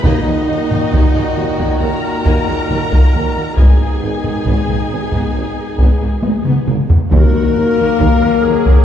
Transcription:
0.03 0.12 D#2 medium
0.03 3.54 A#2 medium
0.03 1.32 D#3 medium
0.03 3.55 D#3 medium
0.03 3.54 A#3 medium
0.03 0.25 A#3 medium
0.03 1.81 D#4 medium
0.03 3.53 F#4 medium
0.03 3.58 F#4 medium
0.03 1.77 D#5 loud
0.03 taiko loud
0.26 0.34 D#2 medium
0.26 0.34 G#3 medium
0.47 0.56 D#2 medium
0.47 0.55 D#2 medium
0.47 0.56 D#2 medium
0.47 0.56 A#3 medium
0.71 0.79 D#2 medium
0.71 0.79 A#3 medium
0.71 taiko low-mid medium
0.92 1.00 D#2 medium
0.92 1.01 D#2 medium
0.92 1.14 A#3 medium
0.92 taiko medium
1.14 1.23 D#2 medium
1.14 1.22 G#3 medium
1.14 taiko low-mid medium
1.36 1.44 D#2 medium
1.36 1.45 D#2 medium
1.36 1.44 A#3 medium
1.58 1.66 D#2 medium
1.58 1.79 A#3 medium
1.58 taiko medium
1.80 1.88 D#2 medium
1.80 1.90 D#2 medium
1.80 1.88 G#3 medium
1.80 3.54 A#4 medium
1.80 3.53 A#5 loud
2.23 2.33 D#2 medium
2.23 2.34 D#2 medium
2.23 2.45 A#3 medium
2.23 taiko medium
2.45 2.55 D#2 medium
2.45 2.53 G#3 medium
2.67 2.77 D#2 medium
2.67 2.78 D#2 medium
2.67 2.75 A#3 medium
2.67 taiko low-mid medium
2.89 2.99 D#2 medium
2.89 3.11 A#3 medium
2.89 taiko medium
3.12 3.21 D#2 soft
3.12 3.23 D#2 soft
3.12 3.22 D#2 medium
3.12 3.20 G#3 medium
3.34 3.44 D#2 soft
3.34 3.42 A#3 medium
3.55 3.65 G#1 medium
3.55 3.66 G#1 medium
3.55 6.79 G#2 medium
3.55 3.66 G#2 medium
3.55 6.75 D#3 medium
3.55 3.77 B3 medium
3.55 6.75 B3 medium
3.55 6.90 D#4 medium
3.55 6.63 G#4 medium
3.55 6.75 G#4 medium
3.55 6.67 G#5 medium
3.55 taiko medium
3.80 3.88 G#2 medium
3.80 3.88 A#3 medium
4.02 4.10 G#1 medium
4.02 4.10 G#1 soft
4.02 4.10 G#2 soft
4.02 4.10 B3 soft
4.24 4.32 G#2 medium
4.24 4.32 G#3 soft
4.24 taiko low-mid medium
4.45 4.53 G#1 medium
4.45 4.54 G#1 medium
4.45 4.54 G#2 medium
4.45 4.67 B3 medium
4.45 taiko medium
4.68 4.77 G#2 medium
4.68 4.77 A#3 soft
4.68 taiko low-mid medium
4.90 4.98 G#1 soft
4.90 4.99 G#1 soft
4.90 4.99 G#2 soft
4.90 4.99 B3 medium
5.12 5.21 G#2 medium
5.12 5.33 B3 medium
5.12 taiko medium
5.34 5.43 G#1 soft
5.34 5.42 G#1 soft
5.34 5.43 G#2 soft
5.34 5.44 A#3 soft
5.78 5.87 G#1 medium
5.78 5.86 G#1 medium
5.78 5.88 G#2 medium
5.78 5.99 B3 medium
5.78 taiko medium
6.01 6.10 G#2 soft
6.01 6.09 A#3 soft
6.23 6.32 G#1 soft
6.23 6.31 G#1 medium
6.23 6.31 G#2 soft
6.23 6.32 B3 medium
6.23 taiko high medium
6.45 6.53 G#2 medium
6.45 6.66 B3 medium
6.45 taiko mid medium
6.67 6.75 G#1 soft
6.67 6.76 G#1 soft
6.67 6.76 G#2 soft
6.67 6.76 A#3 medium
6.67 taiko mid loud
6.90 6.98 G#2 soft
6.90 6.98 B3 medium
6.90 taiko low medium
7.10 7.20 D#2 loud
7.10 7.19 D#2 medium
7.10 7.20 D#2 medium
7.10 8.40 D#3 loud
7.10 8.84 F#3 medium
7.10 8.84 A#3 loud
7.10 7.95 F#4 medium
7.10 8.84 A#4 loud
7.10 8.84 A#4 medium
7.10 8.84 A#4 loud
7.10 taiko loud
7.34 7.42 D#2 medium
7.55 7.64 D#2 medium
7.78 7.86 D#2 medium
7.99 8.08 D#2 medium
7.99 8.08 D#2 loud
7.99 8.08 D#2 medium
7.99 8.43 A#4 medium
7.99 taiko medium
8.22 8.30 D#2 medium
8.22 taiko rim soft
8.44 8.52 D#2 medium
8.44 8.53 D#2 medium
8.44 8.52 D#2 medium
8.44 8.84 G#4 medium
8.66 8.74 D#2 medium
8.66 taiko medium

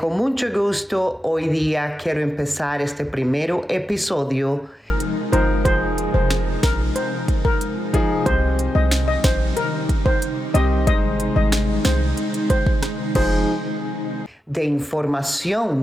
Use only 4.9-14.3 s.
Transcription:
4.90 8.22 C3 medium
4.90 5.32 F3 medium
4.90 8.22 F3 medium
4.90 8.22 G#3 medium
4.90 5.33 D#4 medium
4.90 8.22 D#4 loud
4.90 5.66 G#4 medium
5.00 closed hi-hat medium
5.32 5.67 G1 medium
5.32 5.62 F3 medium
5.32 5.63 D#4 medium
5.32 5.63 A#4 medium
5.32 5.45 C5 medium
5.32 closed hi-hat medium
5.65 6.08 F1 loud
5.65 6.85 F3 medium
5.65 6.85 D#4 medium
5.65 6.85 G#4 medium
5.65 5.91 C5 loud
5.65 kick loud
5.65 closed hi-hat medium
5.98 closed hi-hat medium
6.14 6.57 F1 loud
6.14 6.40 C5 medium
6.30 finger snap loud
6.30 snare loud
6.30 closed hi-hat medium
6.63 6.92 A#1 loud
6.63 6.89 A#4 medium
6.63 finger snap medium
6.63 kick loud
6.63 snare loud
6.63 closed hi-hat medium
6.96 7.09 C5 medium
6.96 closed hi-hat medium
7.28 kick loud
7.28 closed hi-hat medium
7.45 7.58 A#4 medium
7.45 kick loud
7.61 closed hi-hat medium
7.93 8.23 F3 medium
7.93 8.24 D#4 medium
7.93 8.24 G#4 loud
7.93 kick medium
7.93 closed hi-hat medium
8.26 8.69 C2 loud
8.26 13.11 C3 medium
8.26 13.11 D#3 medium
8.26 10.85 G3 medium
8.26 9.45 C4 medium
8.26 10.85 D#4 medium
8.26 9.46 G4 medium
8.26 8.39 C5 loud
8.26 9.46 D#5 medium
8.26 kick loud
8.26 closed hi-hat medium
8.59 closed hi-hat medium
8.75 9.18 C2 loud
8.75 8.88 D#5 medium
8.91 finger snap medium
8.91 snare loud
8.91 closed hi-hat medium
9.08 9.21 D#5 medium
9.24 9.53 A#1 medium
9.24 9.37 C5 medium
9.24 finger snap medium
9.24 kick medium
9.24 snare loud
9.24 closed hi-hat medium
9.57 9.69 A#4 medium
9.57 closed hi-hat medium
9.89 kick medium
9.89 closed hi-hat medium
10.06 10.18 C5 medium
10.06 kick loud
10.22 closed hi-hat medium
10.54 10.89 C2 medium
10.54 10.84 C4 medium
10.54 10.85 G4 medium
10.54 10.67 D#5 medium
10.54 10.85 D#5 medium
10.54 closed hi-hat medium
10.87 11.30 G#1 loud
10.87 12.06 G#3 medium
10.87 13.13 G#3 medium
10.87 13.13 D#4 medium
10.87 12.07 D#4 medium
10.87 12.07 C5 medium
10.87 11.13 D#5 loud
10.87 kick loud
10.87 closed hi-hat medium
11.20 closed hi-hat medium
11.36 11.79 G#1 medium
11.36 11.62 D#5 medium
11.52 finger snap loud
11.52 cross-stick medium
11.52 snare loud
11.52 closed hi-hat medium
11.85 12.14 C2 medium
11.85 12.11 C5 medium
11.85 finger snap medium
11.85 snare loud
11.85 closed hi-hat medium
12.17 closed hi-hat medium
12.34 closed hi-hat medium
12.50 12.63 C5 medium
12.50 kick medium
12.50 closed hi-hat medium
12.66 kick loud
12.83 cross-stick medium
12.83 snare medium
12.83 closed hi-hat medium
13.15 13.46 F1 loud
13.15 13.46 F3 medium
13.15 13.46 D#4 medium
13.15 13.46 G#4 loud
13.15 13.46 C5 medium
13.15 kick loud
13.15 crash medium

